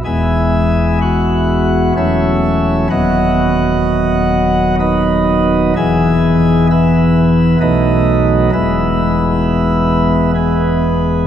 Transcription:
<<
  \new Staff \with { instrumentName = "Pipe organ" } { \time 3/4 \key e \major \tempo 4 = 64 <gis' e'' gis''>4 <fis' fis''>4 <e' cis'' e''>4 | <fis' dis'' fis''>2 <dis' b' dis''>4 | <gis' e'' gis''>4 <e' b' e''>4 <dis' b' dis''>4 | <e' b' e''>2 <b gis' b'>4 | }
  \new Staff \with { instrumentName = "Pipe organ" } { \clef bass \time 3/4 \key e \major <e,, e, gis b e'>2 <e,, e, fis a cis'>4 | <dis,, dis, fis b>2. | <e,, e, e b>2 <b,, b, fis a b>4 | <e,, e, e gis b>2. | }
>>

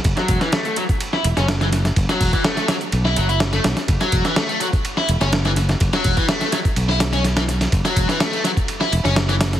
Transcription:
<<
  \new Staff \with { instrumentName = "Overdriven electric guitar" } { \time 4/4 \key fis \minor \tempo 4 = 125 r16 fis8 e16 a16 a16 fis16 r8 e'16 r16 cis'16 r16 e16 r8 | r16 fis8 e16 a16 a16 fis16 r8 e'16 fis16 e'16 r16 a16 r8 | r16 fis8 e16 a16 a16 fis16 r8 e'16 r16 cis'16 r16 e16 r8 | r16 fis8 e16 a16 a16 fis16 r8 e'16 r16 cis'16 r16 e16 r8 |
r16 fis8 e16 a16 a16 fis16 r8 e'16 r16 cis'16 r16 e16 r8 | }
  \new Staff \with { instrumentName = "Fingered electric bass" } { \clef bass \time 4/4 \key fis \minor fis,,16 r16 e,,16 r4. r16 e,,16 fis,,4 r16 | fis,,16 r16 e,,16 r4 r16 b,,8 fis,,8. r16 b,,16 r16 | fis,,16 r16 e,,16 r4. r16 e,,16 fis,,4 r16 | fis,,16 r16 e,,16 r4 r16 b,,4.~ b,,16 r16 |
fis,,16 r16 e,,16 r4. r16 e,,16 fis,,4 r16 | }
  \new DrumStaff \with { instrumentName = "Drums" } \drummode { \time 4/4 <hh bd cymr>16 <hh sn>16 <hh bd cymr>16 <hh sn>16 <hh cymr sn>16 hh16 <hh cymr>16 <hh bd>16 <hh cymr>16 sn16 <hh cymr>16 <hh sn>16 <hh cymr sn>16 <hh sn>16 <hh cymr sn>16 <hh sn>16 | <hh bd cymr>16 <hh sn>16 <hh hho bd>16 <hh bd>16 <hh cymr sn>16 <hh sn>16 <hh cymr sn>16 hh16 <hh cymr>16 sn16 <hh cymr>16 hh16 <hh cymr sn>16 <hh sn>16 <hh cymr sn>16 <hh sn>16 | <hh bd cymr>16 <hh sn>16 <hh bd cymr>16 <hh sn>16 <hh cymr sn>16 hh16 <hh cymr>16 <hh bd>16 <hh cymr>16 sn16 <hh cymr>16 <hh sn>16 <hh cymr sn>16 <hh sn>16 <hh cymr sn>16 <hh sn>16 | <hh bd cymr>16 <hh sn>16 <hh hho bd>16 <hh bd>16 <hh cymr sn>16 <hh sn>16 <hh cymr sn>16 <hh bd>16 <hh cymr>16 sn16 <hh cymr sn>16 <hh sn>16 <hh cymr sn>16 <hh cymr sn>16 <hh sn>16 <hh cymr sn>16 |
<hh bd cymr>16 <hh sn>16 <hh bd cymr>16 <hh sn>16 <hh cymr sn>16 hh16 <hh cymr sn>16 <hh bd>16 <hh cymr>16 sn16 <hh cymr>16 <hh sn>16 <hh cymr sn>16 <hh sn>16 <hh cymr sn>16 <hh sn>16 | }
>>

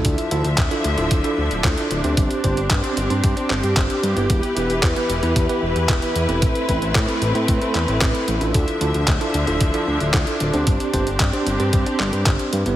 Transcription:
<<
  \new Staff \with { instrumentName = "Tine electric piano" } { \time 4/4 \key d \dorian \tempo 4 = 113 <d' e' f' a'>8 <d' e' f' a'>16 r8 <d' e' f' a'>16 r16 <d' e' f' a'>8 <d' e' f' a'>16 r8 <d' e' f' a'>8. <c' d' g' c''>16~ | <c' d' g' c''>8 <c' d' g' c''>16 r8 <c' d' g' c''>16 r16 <c' d' g' c''>8 <c' d' g' c''>16 r8 <c' d' g' c''>8. <b e' g' b'>16~ | <b e' g' b'>8 <b e' g' b'>16 r8 <b e' g' b'>16 r16 <b e' g' b'>8 <b e' g' b'>16 r8 <b e' g' b'>8. <c' e' a' b'>16~ | <c' e' a' b'>8 <c' e' a' b'>16 r8 <c' e' a' b'>16 r16 <c' e' a' b'>8 <c' e' a' b'>16 r8 <c' e' a' b'>8. <d' e' f' a'>16~ |
<d' e' f' a'>8 <d' e' f' a'>16 r8 <d' e' f' a'>16 r16 <d' e' f' a'>8 <d' e' f' a'>16 r8 <d' e' f' a'>8. <c' d' g' c''>16~ | <c' d' g' c''>8 <c' d' g' c''>16 r8 <c' d' g' c''>16 r16 <c' d' g' c''>8 <c' d' g' c''>16 r8 <c' d' g' c''>8. <b e' g' b'>16 | }
  \new Staff \with { instrumentName = "String section" } { \time 4/4 \key d \dorian << { <d f e''>1 | g'1 | <e b'>1 | <a c'>1 |
<d f e''>1 | g'1 | } \\ { d'1 | c'1 | e'1~ | e'1 |
d'1 | c'1 | } >> }
  \new Staff \with { instrumentName = "Analog synth bass" } { \clef bass \time 4/4 \key d \dorian d,16 r16 d,16 d,16 d,,16 r16 d,16 d,,16 d,,16 r16 d,16 d,,16 d,16 r16 d,,16 d,16 | g,,16 r16 g,,16 g,,16 g,16 r16 g,,16 g,16 g,16 r16 g,,16 g,16 g,,16 r16 g,16 g,,16 | e,,16 r16 e,,16 e,,16 e,16 r16 e,,16 e,16 e,16 r16 e,,16 e,16 e,,16 r16 e,16 e,,16 | a,,16 r16 a,,16 a,,16 a,16 r16 a,,16 a,16 a,16 r16 e,16 a,,16 a,,16 r16 a,,16 a,,16 |
d,16 r16 d,16 d,16 d,,16 r16 d,16 d,,16 d,,16 r16 d,16 d,,16 d,16 r16 d,,16 d,16 | g,,16 r16 g,,16 g,,16 g,16 r16 g,,16 g,16 g,16 r16 g,,16 g,16 g,,16 r16 g,16 g,,16 | }
  \new DrumStaff \with { instrumentName = "Drums" } \drummode { \time 4/4 <hh bd>16 hh16 hh16 hh16 <hc hh bd>16 hh16 hh16 hh16 <hh bd>16 hh8 hh16 <hc hh bd>16 hh16 hh16 hh16 | <hh bd>16 hh16 <hh bd>16 hh16 <hc hh bd>16 hh16 hh16 hh16 <hh bd>16 hh16 hc16 hh16 <hc hh bd>16 hh16 hh16 hh16 | <hh bd>16 hh16 hh16 hh16 <hc hh bd>16 hh16 hh16 hh16 <hh bd>16 hh8 hh16 <hc hh bd>16 hh16 hh16 hh16 | <hh bd>16 hh16 <hh bd>16 hh16 <hc hh bd>16 hh16 hh16 hh16 <hh bd>16 hh16 <hc hh>16 hh16 <hc hh bd>16 hh16 hh16 hh16 |
<hh bd>16 hh16 hh16 hh16 <hc hh bd>16 hh16 hh16 hh16 <hh bd>16 hh8 hh16 <hc hh bd>16 hh16 hh16 hh16 | <hh bd>16 hh16 <hh bd>16 hh16 <hc hh bd>16 hh16 hh16 hh16 <hh bd>16 hh16 hc16 hh16 <hc hh bd>16 hh16 hh16 hh16 | }
>>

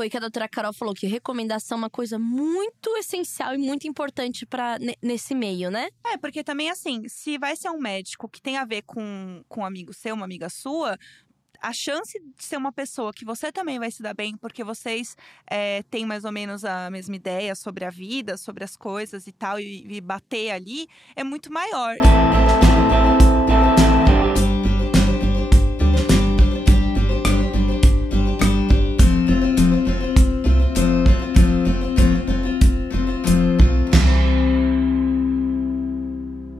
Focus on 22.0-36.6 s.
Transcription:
<<
  \new Staff \with { instrumentName = "Steel-string acoustic guitar" } { \time 4/4 \key c \major \tempo 4 = 103 <a, e a c' e' c''>8 <a c' e' c''>16 <a c' e' c''>16 <a, e a c' e' c''>16 <a c' e' c''>16 <a c' e' c''>16 <a c' e' c''>8. <a c' e' c''>16 <a c' e' c''>16 <a, e a c' e' c''>8 <g d' g' c''>8 | <g d' g' c''>8 <g d' g' c''>16 <d' g' c''>16 <g d' g' c''>16 <d' g' c''>16 <g d' g' c''>16 <d' g' c''>8. <g d' g' c''>16 <d' g' c''>16 <g d' g' c''>8 <g d' g' c''>16 <d' g' c''>16 | <g d' g' c''>8 <g d' g' c''>16 <d' g' c''>16 <g d' g' c''>16 <d' g' c''>16 <g d' g' c''>16 <d' g' c''>8. <g d' g' c''>16 <d' g' c''>16 <g d' g' c''>8 <g d' g' c''>8 | <f a c' f' c''>8 <a c' f' c''>16 <c' f' c''>16 <f a c' f' c''>16 <c' f' c''>16 <a c' f' c''>16 <c' f' c''>8. <a c' f' c''>16 <c' f' c''>16 <f a c' f' c''>8 <a c' f' c''>16 <c' f' c''>16 |
<f a c' f' c''>8 <a c' f' c''>16 <c' f' c''>16 <f a c' f' c''>16 <c' f' c''>16 <a c' f' c''>16 <c' f' c''>8. <a c' f' c''>16 <c' f' c''>16 <f a c' f' c''>8 <a c' f' c''>8 | <c e g c' e' c''>1 | }
  \new Staff \with { instrumentName = "Clean electric guitar" } { \time 4/4 \key c \major <a, e c' e' a'>8 <e c' e' a'>16 <c' e' a'>16 <a, e c' e' a'>16 <c' e' a'>16 <e c' e' a'>16 <c' e' a'>8. <e c' e' a'>16 <c' e' a'>16 <a, e c' e' a'>8 <g, d g c' d' g'>16 <g c' d' g'>16 | r1 | r1 | r1 |
r1 | r1 | }
  \new Staff \with { instrumentName = "FM bass" } { \clef bass \time 4/4 \key c \major a,,8 a,,8 a,,8 a,,8 a,,8 a,,8 a,,8 g,,8 | g,,8 g,,8 g,,8 g,,8 g,,8 d,8 g,,4 | g,,8 g,,8 g,,8 g,,8 g,,8 g,,8 g,,8 g,,8 | f,,8 f,,8 f,,8 f,,8 f,,8 c,8 f,,4 |
f,,8 f,,8 f,,8 f,,8 f,,8 f,,8 f,,8 b,,8 | c,1 | }
  \new DrumStaff \with { instrumentName = "Drums" } \drummode { \time 4/4 <hh bd>8. sn16 <hh bd sn>4 <hh bd>4 <hh sn>8 bd8 | hh4 <hh sn>4 <hh bd>8. sn16 <hh sn>8 bd8 | <hh bd>4 <hh ss>4 <hh bd>4 <hh ss>8 bd8 | <hh bd>4 hh4 <hh bd>4 hh8 bd8 |
<hh bd>4 <hh bd>4 <hh bd>4 hh8 bd8 | <cymc sn tomfh>4 r4 r4 r4 | }
>>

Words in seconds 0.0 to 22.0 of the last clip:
Foi que a doutora Carol falou que recomendação é uma coisa muito essencial e muito importante para nesse meio, né? É, porque também assim, se vai ser um médico que tem a ver com, com um amigo seu, uma amiga sua, a chance de ser uma pessoa que você também vai se dar bem, porque vocês é, têm mais ou menos a mesma ideia sobre a vida, sobre as coisas e tal, e, e, bater ali, é muito maior.